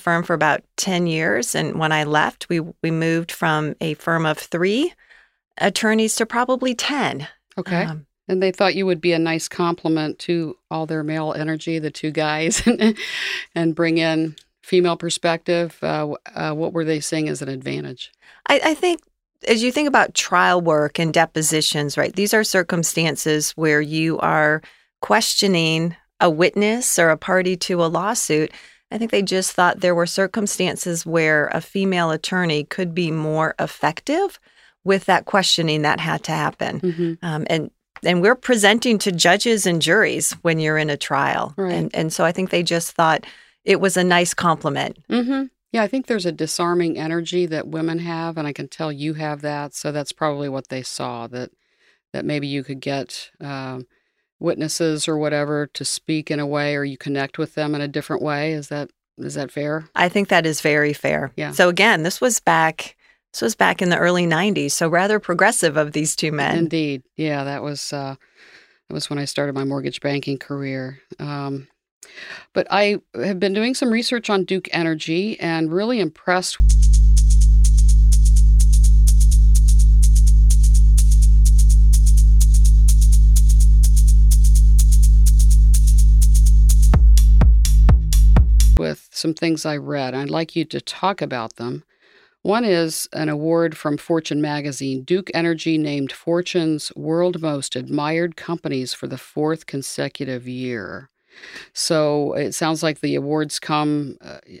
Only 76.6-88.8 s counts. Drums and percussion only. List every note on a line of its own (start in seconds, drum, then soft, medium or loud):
76.70 shaker medium
76.83 shaker soft
76.94 shaker soft
77.17 shaker medium
77.30 shaker soft
77.41 shaker soft
77.65 shaker medium
77.78 shaker soft
77.89 shaker soft
78.13 shaker medium
78.25 shaker soft
78.36 shaker soft
78.60 shaker medium
78.73 shaker soft
78.84 shaker soft
79.08 shaker medium
79.21 shaker soft
79.32 shaker soft
79.56 shaker medium
79.68 shaker soft
79.79 shaker soft
80.03 shaker medium
80.16 shaker soft
80.27 shaker soft
80.51 shaker medium
80.64 shaker soft
80.75 shaker soft
80.98 shaker medium
81.11 shaker soft
81.22 shaker soft
81.46 shaker medium
81.59 shaker soft
81.70 shaker soft
81.94 shaker medium
82.06 shaker soft
82.17 shaker soft
82.41 shaker medium
82.54 shaker soft
82.65 shaker soft
82.89 shaker medium
83.02 shaker soft
83.13 shaker soft
83.36 shaker medium
83.49 shaker soft
83.60 shaker soft
83.84 shaker medium
83.97 shaker soft
84.08 shaker soft
84.32 shaker medium
84.44 shaker soft
84.55 shaker soft
84.79 shaker medium
84.92 shaker soft
85.03 shaker soft
85.27 shaker medium
85.40 shaker soft
85.51 shaker soft
85.75 shaker medium
85.87 shaker soft
85.98 shaker soft
86.22 shaker medium
86.35 shaker soft
86.46 shaker soft
86.70 shaker medium
86.83 shaker soft
86.94 kick loud
87.17 open hi-hat medium
87.41 kick loud
87.65 open hi-hat medium
87.89 kick loud
88.13 open hi-hat medium
88.37 kick loud
88.60 open hi-hat medium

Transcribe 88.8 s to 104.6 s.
with some things I read. I'd like you to talk about them. One is an award from Fortune magazine. Duke Energy named Fortune's World Most Admired Companies for the fourth consecutive year. So it sounds like the awards come uh,